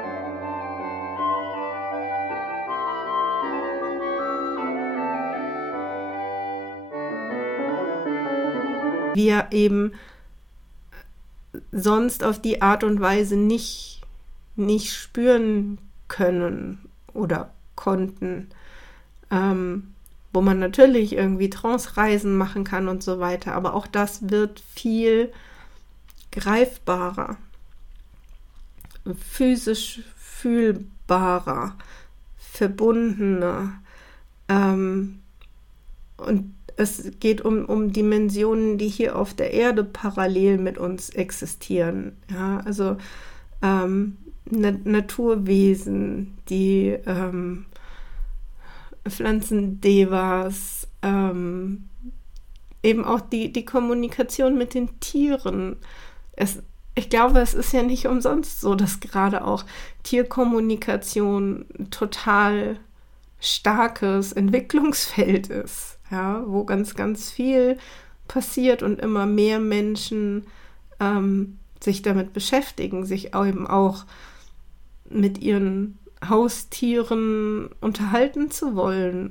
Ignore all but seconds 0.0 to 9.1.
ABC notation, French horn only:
X:1
M:3/4
L:1/16
Q:1/4=158
K:G
V:1 name="French horn"
D2 D2 D2 D2 D2 D2 | D2 D2 D2 D2 D2 D2 | E2 E2 E2 E2 E2 E2 | ^C2 C2 C2 C2 C2 C2 |
C4 B,2 C2 D4 | D4 D6 z2 | [K:D] D2 A,2 B,3 C D F E2 | D2 C2 D B, C2 D E D2 |]